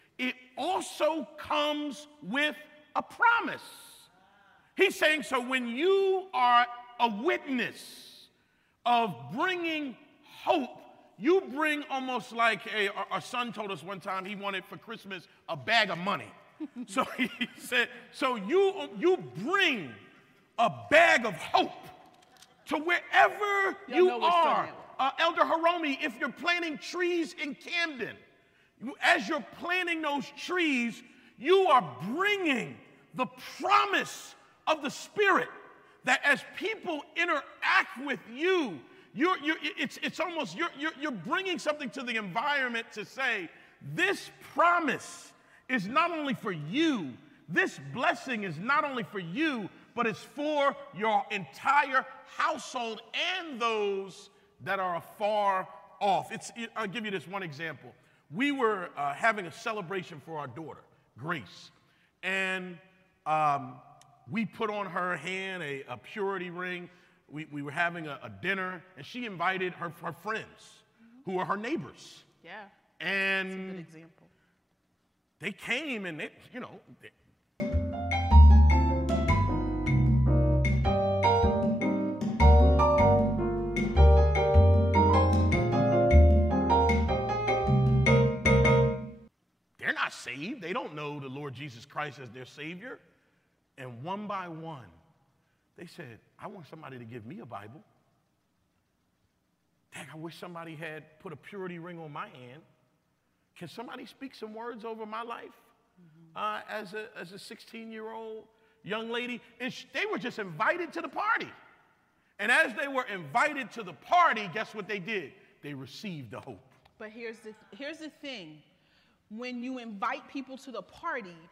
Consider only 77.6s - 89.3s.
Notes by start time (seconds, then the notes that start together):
Already playing: A3 C4 D4
77.72 F2, high conga
77.92 F5, high conga
78.11 G5, high conga, claves
78.31 D2 A#5, high conga
78.50 G#5, high conga
78.70 F3 C4 E4 A5, high conga, claves
78.89 C5, high conga
79.09 E5, high conga
79.28 G1 B5, high conga, low conga, claves
79.48 F3 B3 D#4, high conga
79.67 high conga
79.86 C2, high conga, claves
80.06 high conga
80.26 F3 A#3 D4 D#4, high conga
80.46 high conga
80.65 high conga, claves
80.84 G2 G4 D5 D#5 G5, high conga
81.04 high conga
81.23 A#4 F5 G5 A#5, high conga, claves
81.42 A2 G4 D5 D#5 G5, high conga
81.63 high conga
81.81 G3 C4 D#4, high conga, claves
82.01 high conga
82.21 high conga
82.39 D2 A#4 D5 F#5 A#5, high conga, low conga, claves
82.59 A#3 C4 F#4, high conga, low conga
82.79 D5 A5 A#5 D6, high conga
82.98 G1 A#4 D5 F#5 A#5, high conga, claves
83.19 high conga
83.38 A3 A#3 F4, high conga
83.58 high conga
83.76 high conga, claves
83.95 D2 G4 A#4 D5 G5, high conga
84.16 G#4 G#5, high conga
84.35 G4 A#4 D5 G5, high conga, claves
84.54 F2, high conga
84.74 high conga
84.94 G3 G#3 D#4 A#4 A#5, high conga, claves
85.09 B5
85.13 C5 G5 G#5 C6, high conga
85.33 high conga
85.51 A#1 F4 G#4 C5 F5, high conga, low conga, claves
85.71 D3 G#3 C4 G#4 D5 F5 G#5, high conga, low conga
85.91 F4 C5 D5 F5, high conga
86.10 D#2, high conga, claves
86.30 high conga
86.50 F3 G3 C4 G#4 G#5, high conga
86.70 A#4 F5 G5 A#5, high conga
86.89 high conga, claves
87.08 A#1 G4 C5 D#5 G5, high conga
87.28 G#4 G#5, high conga
87.47 G4 C5 D#5 G5, high conga, claves
87.67 C2, high conga
87.86 high conga
88.06 C2 A#4 C5 D#5, high conga, claves
88.45 C2 A#4 C5 D#5, high conga, claves
88.64 C2 A#4 C5 D#5, high conga, claves